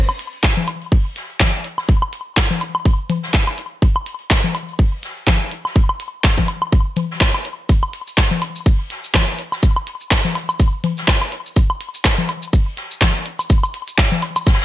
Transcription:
0.09 low woodblock medium
0.19 closed hi-hat medium
0.33 closed hi-hat soft
0.43 kick loud
0.43 snare loud
0.43 clap loud
0.43 closed hi-hat medium
0.57 closed hi-hat soft
0.57 low conga medium
0.67 closed hi-hat medium
0.67 low woodblock medium
0.81 closed hi-hat soft
0.92 kick loud
0.92 open hi-hat medium
1.16 snare soft
1.16 closed hi-hat medium
1.30 closed hi-hat soft
1.40 kick loud
1.40 snare loud
1.40 clap loud
1.40 closed hi-hat medium
1.40 low conga medium
1.64 closed hi-hat medium
1.78 snare soft
1.78 low woodblock medium
1.89 kick loud
1.89 closed hi-hat medium
2.02 low woodblock medium
2.13 closed hi-hat medium
2.37 kick loud
2.37 snare loud
2.37 clap loud
2.37 closed hi-hat medium
2.51 snare soft
2.51 low conga medium
2.61 closed hi-hat loud
2.61 closed hi-hat medium
2.61 low woodblock medium
2.75 low woodblock medium
2.85 kick loud
2.85 closed hi-hat medium
3.10 closed hi-hat loud
3.10 closed hi-hat medium
3.10 low conga medium
3.22 snare medium
3.33 kick loud
3.33 snare loud
3.33 clap loud
3.33 closed hi-hat medium
3.47 low woodblock medium
3.58 closed hi-hat medium
3.82 kick loud
3.82 closed hi-hat medium
3.96 low woodblock medium
4.06 closed hi-hat medium
4.19 closed hi-hat soft
4.30 kick loud
4.30 snare loud
4.30 clap medium
4.30 closed hi-hat medium
4.44 closed hi-hat soft
4.44 low conga medium
4.55 closed hi-hat loud
4.55 closed hi-hat medium
4.55 low woodblock medium
4.69 closed hi-hat soft
4.79 kick loud
4.79 open hi-hat medium
5.03 snare soft
5.03 closed hi-hat medium
5.17 closed hi-hat soft
5.27 kick loud
5.27 snare loud
5.27 clap loud
5.27 closed hi-hat medium
5.27 low conga medium
5.51 closed hi-hat medium
5.65 snare soft
5.65 low woodblock medium
5.76 kick loud
5.76 closed hi-hat medium
5.89 low woodblock medium
6.00 closed hi-hat medium
6.24 kick loud
6.24 snare loud
6.24 clap medium
6.24 closed hi-hat medium
6.38 kick medium
6.38 snare soft
6.38 low conga medium
6.48 closed hi-hat medium
6.48 low woodblock medium
6.62 low woodblock medium
6.72 kick loud
6.72 closed hi-hat medium
6.96 closed hi-hat medium
6.96 closed hi-hat loud
6.96 low conga medium
7.10 snare medium
7.20 kick loud
7.20 snare loud
7.20 clap medium
7.20 closed hi-hat medium
7.34 low woodblock medium
7.44 closed hi-hat medium
7.69 kick loud
7.69 closed hi-hat medium
7.69 shaker soft
7.83 low woodblock medium
7.93 closed hi-hat medium
8.07 closed hi-hat soft
8.07 shaker soft
8.18 kick loud
8.18 snare loud
8.18 clap medium
8.18 closed hi-hat medium
8.18 shaker medium
8.31 closed hi-hat soft
8.31 low conga medium
8.31 shaker soft
8.42 closed hi-hat loud
8.42 closed hi-hat medium
8.42 low woodblock medium
8.55 closed hi-hat soft
8.55 shaker soft
8.66 kick loud
8.66 open hi-hat medium
8.66 shaker soft
8.90 snare soft
8.90 closed hi-hat medium
9.04 closed hi-hat soft
9.04 shaker soft
9.13 kick loud
9.13 snare loud
9.13 clap medium
9.13 closed hi-hat medium
9.13 low conga medium
9.13 shaker medium
9.28 shaker soft
9.39 closed hi-hat medium
9.52 snare soft
9.52 low woodblock medium
9.52 shaker soft
9.63 kick loud
9.63 closed hi-hat medium
9.63 shaker medium
9.76 low woodblock medium
9.87 closed hi-hat medium
10.01 shaker soft
10.11 kick loud
10.11 snare loud
10.11 clap medium
10.11 closed hi-hat medium
10.11 shaker medium
10.25 snare medium
10.25 low conga medium
10.25 shaker soft
10.35 closed hi-hat medium
10.35 low woodblock medium
10.49 low woodblock medium
10.49 shaker soft
10.60 kick loud
10.60 closed hi-hat medium
10.60 shaker medium
10.84 closed hi-hat medium
10.84 low conga medium
10.97 snare medium
10.97 shaker soft
11.08 kick loud
11.08 snare loud
11.08 clap medium
11.08 closed hi-hat medium
11.08 shaker medium
11.22 low woodblock medium
11.22 shaker soft
11.32 closed hi-hat medium
11.46 shaker soft
11.56 kick loud
11.56 closed hi-hat medium
11.56 shaker medium
11.70 low woodblock medium
11.81 closed hi-hat medium
11.94 closed hi-hat soft
11.94 shaker soft
12.04 kick loud
12.04 snare loud
12.04 clap medium
12.04 closed hi-hat medium
12.04 shaker medium
12.18 closed hi-hat soft
12.18 low conga medium
12.18 shaker soft
12.29 closed hi-hat medium
12.29 low woodblock medium
12.42 closed hi-hat soft
12.42 shaker soft
12.53 kick loud
12.53 open hi-hat medium
12.53 shaker medium
12.77 snare medium
12.77 closed hi-hat medium
12.91 closed hi-hat soft
12.91 shaker soft
13.01 kick loud
13.01 snare loud
13.01 clap medium
13.01 closed hi-hat medium
13.01 low conga medium
13.01 shaker medium
13.15 shaker soft
13.25 closed hi-hat medium
13.39 closed hi-hat soft
13.39 low woodblock medium
13.39 shaker soft
13.49 kick loud
13.49 closed hi-hat medium
13.49 shaker medium
13.63 low woodblock medium
13.63 shaker soft
13.74 closed hi-hat medium
13.88 closed hi-hat soft
13.88 shaker soft
13.98 kick loud
13.98 snare loud
13.98 clap loud
13.98 closed hi-hat medium
13.98 shaker medium
14.12 snare medium
14.12 low conga medium
14.12 shaker soft
14.22 closed hi-hat medium
14.22 low woodblock medium
14.36 closed hi-hat soft
14.36 low woodblock medium
14.36 shaker soft
14.46 kick loud
14.46 snare medium
14.46 closed hi-hat medium
14.46 shaker medium
14.53 snare loud
14.53 closed hi-hat medium
14.60 snare loud
14.60 closed hi-hat medium
14.60 shaker soft

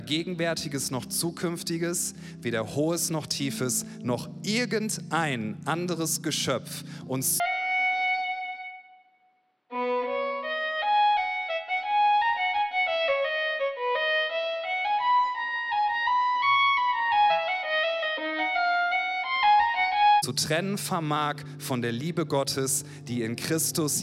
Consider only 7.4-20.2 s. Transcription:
7.45 8.58 F#5 medium
9.72 10.06 B3 medium
9.72 10.06 B4 medium
10.08 10.43 C#5 medium
10.45 10.79 D#5 medium
10.81 11.16 G#5 medium
11.16 11.50 F#5 medium
11.49 11.56 E5 medium
11.68 11.85 F#5 medium
11.85 12.19 G#5 medium
12.21 12.38 A#5 medium
12.38 12.55 F#5 medium
12.54 12.61 G#5 medium
12.73 12.90 F#5 medium
12.89 13.07 E5 medium
13.08 13.25 C#5 medium
13.24 13.60 D#5 medium
13.60 13.67 C#5 medium
13.77 13.95 B4 medium
13.94 14.31 D#5 medium
14.31 14.66 E5 medium
14.66 14.83 F#5 medium
14.84 15.02 G#5 medium
15.01 15.36 B5 medium
15.37 15.71 A#5 medium
15.71 15.89 G#5 medium
15.90 16.07 A#5 medium
16.06 16.42 B5 medium
16.42 16.77 C#6 medium
16.76 16.94 B5 medium
16.95 17.12 A#5 medium
17.11 17.29 G#5 medium
17.30 17.47 E5 medium
17.47 17.65 F#5 medium
17.65 17.83 D#5 medium
17.83 18.01 E5 medium
18.02 18.20 D#5 medium
18.20 18.37 D#4 medium
18.39 18.56 F#5 medium
18.55 18.90 F5 medium
18.91 19.25 F#5 medium
19.26 19.42 C6 medium
19.43 19.59 G#5 medium
19.59 19.76 A#5 medium
19.76 19.93 F#5 medium
19.94 20.22 G#5 medium

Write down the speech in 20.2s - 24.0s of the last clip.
zu trennen vermag von der Liebe Gottes, die in Christus